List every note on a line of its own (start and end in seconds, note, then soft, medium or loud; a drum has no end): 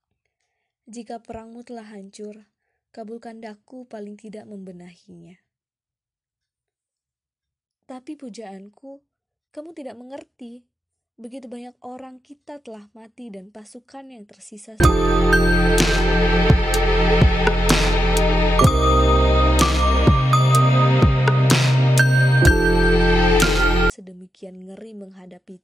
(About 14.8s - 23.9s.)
14.80 16.46 F1 loud
14.80 18.59 F3 medium
14.80 18.61 F3 medium
14.80 18.60 D#4 medium
14.80 22.42 D#4 medium
14.80 18.61 G4 medium
14.80 18.61 A4 loud
14.80 kick loud
14.80 closed hi-hat medium
14.85 18.61 G4 medium
14.85 18.63 A4 medium
14.85 15.33 D#6 medium
15.33 17.18 G6 loud
15.78 snare loud
15.78 closed hi-hat medium
16.50 17.18 F1 loud
16.50 kick loud
16.74 closed hi-hat medium
17.22 18.60 F1 loud
17.22 kick medium
17.47 cross-stick loud
17.69 snare loud
17.69 closed hi-hat medium
18.17 closed hi-hat medium
18.59 22.39 C3 medium
18.59 18.65 D6 medium
18.64 20.03 C2 loud
18.64 22.41 C3 medium
18.64 22.41 G3 medium
18.64 22.41 A#3 medium
18.64 22.41 C4 medium
18.64 22.42 D#4 medium
18.64 19.64 D#6 loud
18.64 kick loud
18.64 closed hi-hat medium
18.69 22.44 A#4 medium
19.59 20.34 D6 loud
19.59 snare loud
19.59 closed hi-hat medium
20.07 20.99 C3 loud
20.07 kick loud
20.33 21.47 D#6 medium
20.55 closed hi-hat medium
21.02 22.41 C3 loud
21.02 kick medium
21.28 cross-stick loud
21.50 snare loud
21.50 closed hi-hat medium
21.98 22.46 G6 loud
21.98 closed hi-hat medium
22.42 23.90 F1 loud
22.42 23.90 F3 medium
22.42 23.90 D#4 medium
22.42 23.90 G4 medium
22.42 23.90 A4 loud
22.42 kick loud
22.42 closed hi-hat medium
22.47 23.90 G4 medium
22.47 23.90 A4 medium
22.47 23.44 G6 loud
23.40 23.90 F6 loud
23.40 snare loud
23.40 closed hi-hat medium